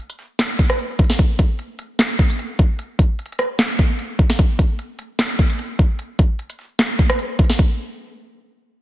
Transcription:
0.10 closed hi-hat
0.19 open hi-hat
0.39 snare, clap, closed hi-hat
0.59 kick, closed hi-hat
0.70 cross-stick
0.79 closed hi-hat
0.99 kick, closed hi-hat, open hi-hat
1.04 closed hi-hat
1.10 snare, closed hi-hat
1.14 closed hi-hat
1.19 kick, closed hi-hat
1.39 kick, closed hi-hat
1.59 closed hi-hat
1.79 closed hi-hat
1.99 snare, clap, closed hi-hat
2.19 kick, closed hi-hat
2.30 closed hi-hat
2.39 closed hi-hat
2.59 kick
2.79 closed hi-hat
2.99 kick, closed hi-hat
3.19 closed hi-hat
3.26 closed hi-hat
3.32 closed hi-hat
3.39 cross-stick, closed hi-hat
3.59 snare, clap, closed hi-hat
3.79 kick, closed hi-hat
3.99 closed hi-hat
4.19 kick, closed hi-hat
4.30 snare, closed hi-hat
4.39 kick, closed hi-hat
4.59 kick, closed hi-hat
4.79 closed hi-hat
4.99 closed hi-hat
5.19 snare, clap, closed hi-hat
5.39 kick, closed hi-hat
5.50 closed hi-hat
5.59 closed hi-hat
5.79 kick
5.99 closed hi-hat
6.19 kick, closed hi-hat
6.39 closed hi-hat
6.50 closed hi-hat
6.59 open hi-hat
6.79 snare, clap, closed hi-hat
6.99 kick, closed hi-hat
7.10 cross-stick
7.19 closed hi-hat
7.39 kick, closed hi-hat, open hi-hat
7.44 closed hi-hat
7.50 snare, closed hi-hat
7.54 closed hi-hat
7.59 kick

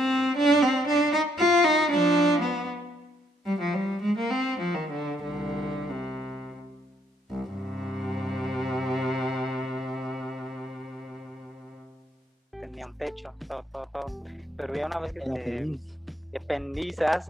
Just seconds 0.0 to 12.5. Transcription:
Already playing: C4
0.37 D4
0.63 C4
0.88 D4
1.13 D#4
1.39 F4
1.65 D#4
1.91 F3 D4
2.42 B3
3.46 G3
3.61 F3
3.74 G3
4.02 G#3
4.18 A#3
4.31 C4
4.60 F3
4.75 D#3
4.91 D3
5.22 C2 D3
5.90 C3
7.30 C2
7.51 G2 C3

